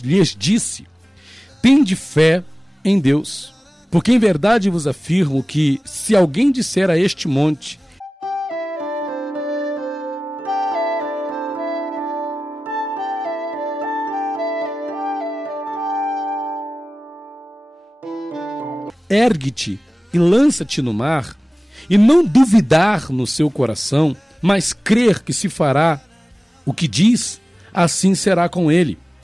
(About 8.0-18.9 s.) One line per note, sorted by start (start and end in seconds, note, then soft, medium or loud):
8.21 10.45 G4 medium
8.21 8.51 G5 medium
8.49 10.71 E4 medium
8.49 8.78 E5 medium
8.76 9.01 D4 medium
8.76 9.09 D5 medium
9.01 9.35 D4 soft
9.08 9.76 C4 medium
9.08 9.33 C5 medium
9.33 11.01 D4 medium
9.33 9.79 D5 medium
9.76 11.28 C4 medium
9.76 10.18 C5 medium
10.38 12.65 A4 medium
10.45 11.49 G4 medium
10.45 10.76 G5 loud
10.71 11.55 E4 medium
10.71 11.01 E5 medium
11.00 11.96 D4 medium
11.00 11.32 D5 medium
11.29 15.29 C4 medium
11.29 11.56 C5 medium
11.49 12.96 G4 soft
11.55 13.25 E4 medium
11.55 11.89 E5 medium
11.91 12.01 E5 soft
11.96 13.53 D4 medium
11.96 12.41 D5 medium
12.66 13.81 A4 medium
12.66 12.94 A5 medium
12.96 14.07 G4 medium
12.96 13.26 G5 medium
13.25 14.34 E4 medium
13.25 13.57 E5 medium
13.53 14.61 D4 medium
13.53 13.85 D5 medium
13.81 15.67 A4 medium
13.81 14.09 A5 medium
14.07 14.88 G4 medium
14.12 14.35 G5 medium
14.35 17.82 E4 medium
14.35 14.67 E5 medium
14.61 15.45 D4 medium
14.66 14.95 D5 medium
14.88 15.73 G4 medium
14.93 15.22 G5 medium
15.21 15.50 E5 medium
15.45 18.90 D4 medium
15.45 15.64 D5 medium
15.65 18.59 A4 medium
15.65 15.78 A5 medium
15.73 18.87 G4 medium
15.73 16.59 G5 medium
18.03 18.37 E3 medium
18.03 18.29 E4 medium
18.31 18.66 D3 medium
18.31 18.62 D4 medium
18.60 18.90 C3 medium
18.60 18.67 A5 soft
18.60 18.63 C6 soft
18.68 18.74 E5 soft
18.68 18.70 G5 soft
18.75 18.80 C5 soft
18.75 18.77 D5 soft
18.80 18.90 G4 soft
18.80 18.84 A4 soft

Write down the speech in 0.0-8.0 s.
lhes disse: Tende fé em Deus, porque em verdade vos afirmo que se alguém disser a este monte: